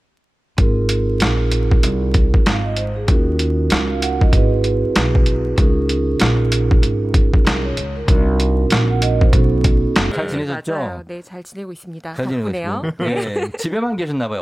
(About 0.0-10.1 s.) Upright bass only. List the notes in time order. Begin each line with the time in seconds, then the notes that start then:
0.58 G#1
1.21 A#1
1.83 C2
2.34 muted upright bass stroke
2.46 G#1
3.08 D#2
3.71 C#2
4.33 G#1
4.84 muted upright bass stroke
4.95 B1
5.58 C#2
6.20 A#1
6.82 G#1
7.34 muted upright bass stroke
7.45 C2
7.76 C#2
8.08 C2
8.71 A#1
9.33 B1
9.83 muted upright bass stroke
9.96 F#1